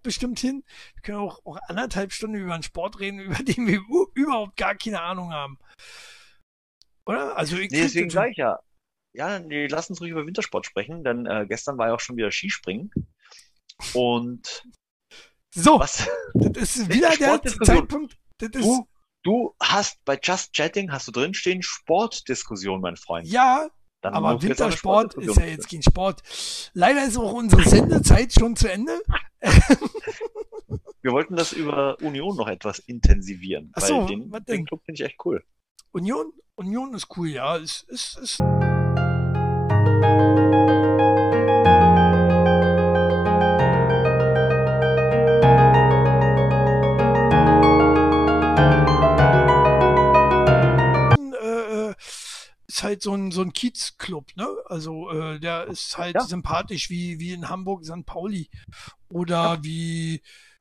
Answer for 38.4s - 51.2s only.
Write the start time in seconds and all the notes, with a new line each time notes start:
Already playing: F2 C3 G#3 F4 G4
38.61 G4
38.97 F5
39.34 G#4
39.69 G#2 A#5
39.86 A#4
40.02 D#4 G#5
40.19 C5
40.36 C#4 A#4
40.52 G#5
40.67 D#4 C5
40.83 A#4
40.99 G#5
41.17 C5
41.32 A#3 A#4
41.48 G#5
41.64 F2 G#5
41.81 G#4
41.96 G5
42.13 C5
42.30 G#4
42.46 G5
42.62 C5
42.77 G#4
42.95 G5
43.10 C5
43.25 G#3 G#4
43.41 G5
43.59 C2 A#5
43.73 A#4
43.89 G5
44.05 D#5
44.20 A#4
44.35 G5
44.50 D#5
44.67 A#4
44.82 G5
44.97 D#5
45.11 A#3 A#4
45.27 G5
45.42 C2 G#5
45.58 G#4
45.74 A#5
45.91 C#5
46.05 G#4
46.21 A#5
46.37 C#5
46.51 G#4
46.66 A#5
46.83 C#5
46.98 A#3 G#4
47.15 A#5
47.31 D#2 G#5
47.46 G#4
47.63 C#6
47.80 F5
47.95 G#4
48.12 C#6
48.27 F5
48.42 G#4
48.56 D2 G5
48.71 G4
48.87 C6
49.02 E5
49.18 C#2 F#5
49.33 F#4
49.48 B5
49.65 D#5
49.81 F#4
49.97 B5
50.14 D#5
50.31 F#4
50.47 C2 F5
50.62 F4
50.78 A#5
50.94 D5
51.11 A#2 G5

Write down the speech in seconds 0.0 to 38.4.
bestimmt hin. Wir können auch, auch anderthalb Stunden über einen Sport reden, über den wir überhaupt gar keine Ahnung haben. Oder? Also ich Nee, deswegen das hin. sage ich ja. Ja, nee, lass uns ruhig über Wintersport sprechen, denn äh, gestern war ja auch schon wieder Skispringen. Und So, was? das ist wieder der. Zeitpunkt. Du, du hast bei Just Chatting, hast du drinstehen, Sportdiskussion, mein Freund. ja, Dann aber Wintersport ist ja jetzt kein Sport. Leider ist auch unsere Sendezeit schon zu Ende. Wir wollten das über Union noch etwas intensivieren, Ach so, weil den, was den Club finde ich echt cool. Union, Union ist cool, ja. Ist, ist, ist